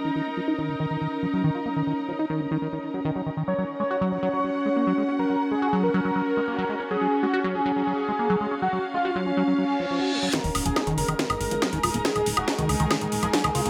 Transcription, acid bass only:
\new Staff \with { instrumentName = "Acid bass" } { \clef bass \time 4/4 \key ees \minor \tempo 4 = 140 ees16 ees16 r16 f16 ees'16 ees16 des16 ees16 ees16 ees16 r16 f16 ges16 ees16 f'16 bes16 | ees16 ees16 r16 f16 ees'16 ees16 des16 ees16 ees16 ees16 r16 ges16 ees16 ges16 ees16 ees16 | ges16 ges16 r16 aes16 ges'16 ges16 f16 ges16 ges16 ges16 r16 aes16 bes16 ges16 aes16 des'16 | ges16 ges16 r16 aes16 ges'16 ges16 f16 ges16 ges16 ges16 r16 aes16 bes16 ges16 aes16 des'16 |
ges16 ges16 r16 aes16 ges'16 ges16 f16 ges16 ges16 ges16 r16 aes16 bes16 ges16 aes16 des'16 | ges16 ges16 r16 aes16 ges'16 ges16 f16 ges16 ges16 ges16 r16 f16 f16 ges'16 aes16 ges16 | ees16 ees16 r16 f16 ees'16 ees16 des16 ees16 ees16 ees16 r16 f16 ges16 ees16 f'16 bes16 | ees16 ees16 r16 f16 ees'16 ees16 des16 ees16 ees16 ees16 r16 f16 ges16 ees16 f'16 bes16 | }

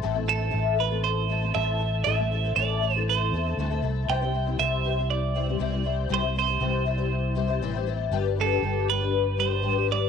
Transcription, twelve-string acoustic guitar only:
\new Staff \with { instrumentName = "Twelve-string acoustic guitar" } { \time 4/4 \key a \minor \tempo 4 = 119 <a, e a c' e' a'>16 <a c' e' a'>16 <a c' e' a'>16 <a c' e' a'>16 <a, e a c' e' a'>8 <a c' e' a'>16 <a c' e' a'>8. <a c' e' a'>16 <a c' e' a'>16 <a, e a c' e' a'>8 <a c' e' a'>8 | <a, e a c' e' a'>16 <a c' e' a'>16 <a c' e' a'>16 <a c' e' a'>16 <a, e a c' e' a'>8 <a c' e' a'>16 <a c' e' a'>8. <a c' e' a'>16 <a c' e' a'>16 <a, e a c' e' a'>16 <a c' e' a'>16 <a c' e' a'>8 | <c e g c' e' c''>16 <g c' e' c''>16 <g c' e' c''>16 <g c' e' c''>16 <c e g c' e' c''>8 <g c' e' c''>16 <g c' e' c''>8. <g c' e' c''>16 <g c' e' c''>16 <c e g c' e' c''>16 <g c' e' c''>16 <g c' e' c''>8 | <c e g c' e' c''>16 <g c' e' c''>16 <g c' e' c''>16 <g c' e' c''>16 <c e g c' e' c''>8 <g c' e' c''>16 <g c' e' c''>8. <g c' e' c''>16 <g c' e' c''>16 <c e g c' e' c''>16 <g c' e' c''>16 <g c' e' c''>8 |
<g d' g' b'>16 <d' g' b'>16 <g d' g' b'>16 <d' g' b'>16 <g d' g' b'>8 <g d' g' b'>16 <d' g' b'>8. <g d' g' b'>16 <d' g' b'>16 <g d' g' b'>16 <d' g' b'>16 <g d' g' b'>8 | }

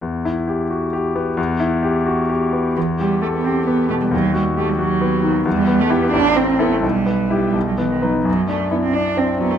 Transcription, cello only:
\new Staff \with { instrumentName = "Cello" } { \time 6/8 \key e \minor \tempo 4. = 88 r2. | r2. | e8 g8 a16 b16 c'8 b8 a16 g16 | fis8 g8 a16 g16 fis4. |
g8. a16 b8 d'8 c'8 b16 a16 | g4. r16 fis16 e16 dis16 fis16 e16 | \key d \mixolydian fis8 a8 b16 c'16 d'8 c'8 b16 a16 | }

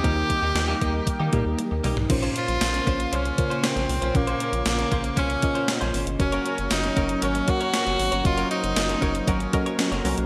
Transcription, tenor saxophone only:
\new Staff \with { instrumentName = "Tenor saxophone" } { \time 4/4 \key bes \dorian \tempo 4 = 117 g'2. r4 | r8 f'4. des'4 c'4 | bes4 bes4 des'4. r8 | des'4 ees'4 des'8 ges'4. |
f'8 ees'4. des'4 r4 | }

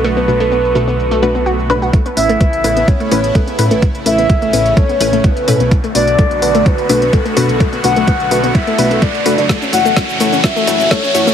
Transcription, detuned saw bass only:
\new Staff \with { instrumentName = "Detuned saw bass" } { \clef bass \time 4/4 \key b \minor \tempo 4 = 127 b,,1 | r8 a,,8 r16 a,,16 a,,8 r8 a,,8 r8 a,16 a,,16~ | a,,16 r16 a,,8 r16 a,,16 a,,8 r8 a,,8 r8 a,16 b,,16~ | b,,16 r16 b,,8 r16 b,,16 b,,8 r8 b,,8 r8 fis,,16 b,,16~ |
b,,16 r16 b,,8 r16 b,,16 b,,8 r8 b,,8 r8 fis,,16 fis,,16~ | fis,,16 r16 fis,,8 r16 fis,,16 fis,,8 r8 fis,,8 r8 fis,16 fis,,16 | }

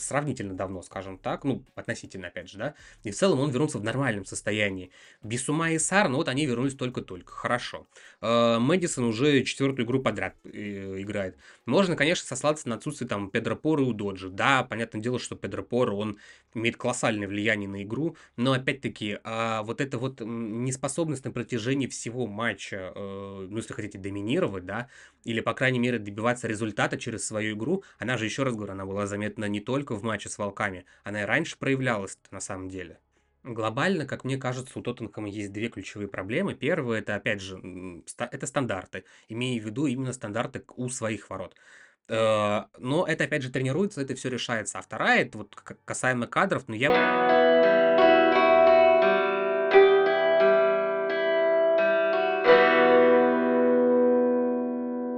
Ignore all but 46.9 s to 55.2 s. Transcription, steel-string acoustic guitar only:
\new Staff \with { instrumentName = "Steel-string acoustic guitar" } { \clef bass \time 4/4 \key e \minor \tempo 4 = 87 e,8 e'8 g8 fis'8 e'8 fis'8 g4 | e,8 e'8 g4 e'4 g8 fis'8 | <e, b, e g b fis'>1 | }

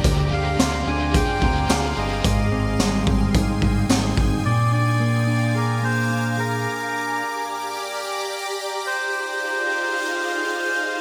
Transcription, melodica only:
\new Staff \with { instrumentName = "Melodica" } { \time 4/4 \key f \dorian \tempo 4 = 109 r8 f''4 aes''8 g''4 f''8 ees''8~ | ees''4. r2 r8 | d''8 d''4. bes'8 c''4 bes'8~ | bes'4. r2 r8 |
c''1 | }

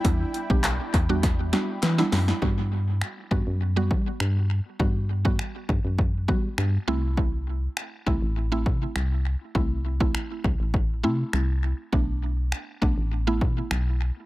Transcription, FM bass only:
\new Staff \with { instrumentName = "FM bass" } { \clef bass \time 4/4 \key g \major \tempo 4 = 101 e,8 r16 b,,8. e,4. e8 fis,8 | g,4. g,16 fis,8. g8 g,4 | g,4. g,16 fis,8. g8 g,8 c,8~ | c,4. c,16 a,,8. c8 c,4 |
c,4. c,16 a,,8. c8 c,4 | b,,4. b,,16 a,,8. b,8 b,,4 | }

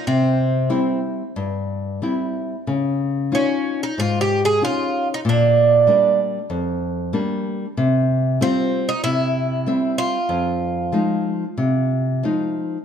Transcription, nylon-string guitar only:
\new Staff \with { instrumentName = "Nylon-string guitar" } { \time 4/4 \key c \phrygian \tempo 4 = 94 c4 <g c' e'>4 g,4 <g c' e'>4 | des4 <des' ees' f'>4 aes,4 <des' ees' f'>4 | bes,4 <g bes d'>4 f,4 <g bes d'>4 | c4 <g c' f'>4 c4 <g c' e''>4 |
f,4 <f aes ees'>4 c4 <f aes ees'>4 | }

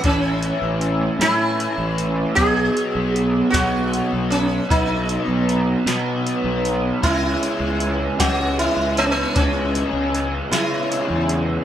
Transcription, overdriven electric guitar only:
\new Staff \with { instrumentName = "Overdriven electric guitar" } { \clef bass \time 6/8 \key b \mixolydian \tempo 4. = 52 <a, e a cis' e'>4. <a, e a cis' e'>4. | <b, fis b dis'>4. <b, fis b dis'>4. | <b, fis b dis'>4. <b, fis b dis'>4. | <cis e gis cis'>4. <cis e gis cis'>4. |
<cis e gis cis'>4. <cis e gis cis'>4. | }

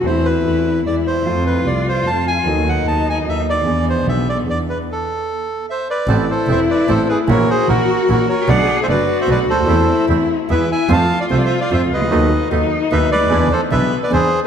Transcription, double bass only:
\new Staff \with { instrumentName = "Double bass" } { \clef bass \time 3/4 \key a \minor \tempo 4 = 150 e,4 e,4 e,4 | f,4 c,4 f,4 | dis,4 dis,4 dis,4 | e,4 b,,4 e,4 |
r2. | a,,8 r8 e,,8 r8 a,,8 r8 | ais,,8 r8 ais,,8 r8 ais,,8 r8 | b,,8 r8 fis,,8 r8 b,,8 d,8 |
e,8 r8 e,8 r8 e,8 r8 | f,8 r8 c,8 r8 f,8 cis,8 | dis,8 r8 dis,8 r8 dis,8 d,8 | e,8 r8 b,,8 r8 e,8 r8 | }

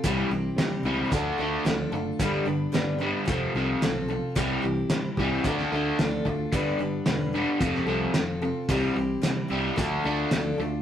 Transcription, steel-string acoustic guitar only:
\new Staff \with { instrumentName = "Steel-string acoustic guitar" } { \time 4/4 \key d \dorian \tempo 4 = 111 <c g c' e' g'>8 <c' e' g'>8 <c g c' e' g'>8 <c' e' g'>8 <f d' f' a'>8 <d' f' a'>8 <d f d' f' a'>8 <d' f' a'>8 | <g, d g b d' b'>8 <g b d' b'>8 <g, d g b d' b'>8 <g b d' b'>8 <f c' f' a'>8 <c' f' a'>8 <f c' f' a'>8 <c' f' a'>8 | <c g c' e' g'>8 <c' e' g'>8 <c g c' e' g'>8 <c' e' g'>8 <f d' f' a'>8 <d' f' a'>8 <d f d' f' a'>8 <d' f' a'>8 | <g, d g b d' b'>8 <g b d' b'>8 <g, d g b d' b'>8 <g b d' b'>8 <f c' f' a'>8 <c' f' a'>8 <f c' f' a'>8 <c' f' a'>8 |
<c g c' e' g'>8 <c' e' g'>8 <c g c' e' g'>8 <c' e' g'>8 <f d' f' a'>8 <d' f' a'>8 <d f d' f' a'>8 <d' f' a'>8 | }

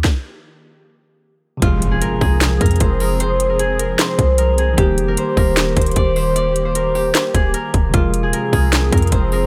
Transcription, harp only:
\new Staff \with { instrumentName = "Harp" } { \time 4/4 \key f \dorian \tempo 4 = 152 r1 | f'8. aes'16 bes'8 aes'4 bes'8 c''8 bes'8 | c''8. bes'16 aes'8 bes'8 c''4 bes'8 aes'8 | g'8. bes'16 c''8 bes'4 c''8 d''8 c''8 |
d''8. c''16 bes'8 g'4 aes'8 bes'4 | f'8. aes'16 bes'8 aes'4 bes'8 c''8 bes'8 | }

